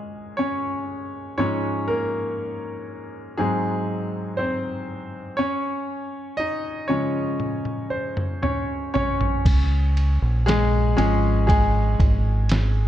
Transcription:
Already playing: A#2 F3 G#3 C#4 G#4
0.37 C#4 C#5
1.38 G#2 F3 G#3 C#4 C#5
1.88 A#3 A#4
3.37 G#2 F#3 G#3 C4 G#4
4.37 C4 C5
5.37 C#4 C#5
6.37 D#4 D#5
6.88 C#3 F3 G#3 C#4 C#5
7.40 high tom
7.65 high tom
7.90 C5
8.17 mid tom
8.42 C#4 C#5, mid tom
8.94 C#4 C#5, floor tom
9.21 floor tom
9.45 C#2, kick, crash, ride
9.97 ride
10.22 A#1
10.46 G#3 G#4, snare, ride
10.96 G#1 F3 G#3 C#4 G#4, ride
11.47 G#3 G#4, kick, ride
11.99 G#1, kick, ride
12.49 snare, ride

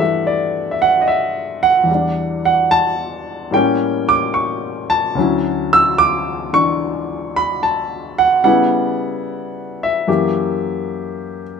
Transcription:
Already playing: G2 E3 B3 F#5 A5
0.00 G3 A3 E5
0.27 D5
0.71 E5
0.82 F#5
1.01 D#5
1.08 E5
1.63 F#5
1.83 E2 E3
1.91 G3 D4
2.45 F#5
2.71 A5
3.51 A2 G3 A#3 G5
3.56 C#4
4.09 D6
4.34 C#6
4.90 A5
5.15 D2 F#3 C#4
5.20 E4
5.73 E6
5.98 D6
6.53 D3 E3 D4 C#6
7.36 B5
7.63 A5
8.18 F#5
8.44 C#3 G3 B3 E4 F#5
9.83 E5
10.07 F#2 E3 A#3 G4

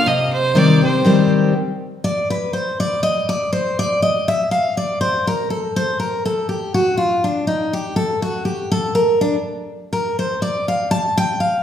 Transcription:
0.06 C3 D#5
0.33 C5
0.55 D#3 G3 C4 G4 D5
0.81 C4 G4 C5
1.04 D#3 G3 C4 G4
2.04 D5
2.30 B4
2.53 C5
2.80 D5
3.03 D#5
3.29 D5
3.53 C5
3.79 D5
4.02 D#5
4.28 E5
4.51 F5
4.77 D5
5.01 C5
5.27 A#4
5.50 A4
5.76 C5
6.00 A#4
6.25 A4
6.49 G4
6.74 F#4
6.97 F4
7.24 D4
7.47 D#4
7.73 G4
7.96 A4
8.22 F#4
8.45 G4
8.72 A4
8.95 A#4
9.21 D4
9.93 A#4
10.19 C5
10.42 D5
10.68 F5
10.91 A5
11.18 G5
11.40 F5

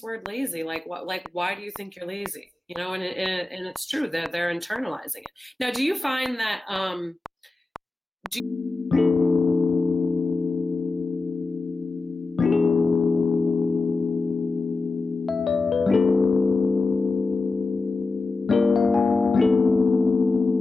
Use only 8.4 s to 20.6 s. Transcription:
Already playing: G3 B3 C4 E4 A4
8.91 F3 C4 D4
8.96 E4 A4
12.39 F3 B3 D4
12.44 E4 G4
12.52 G#4
15.29 E5
15.47 D5
15.72 B4
15.86 G3 B3 D4
15.92 C4 F4 A4
18.49 G#3 B3 D4 F4 A#4 D5
18.76 F5
18.94 G#5
19.34 G3 B3 C4
19.39 E4 A4

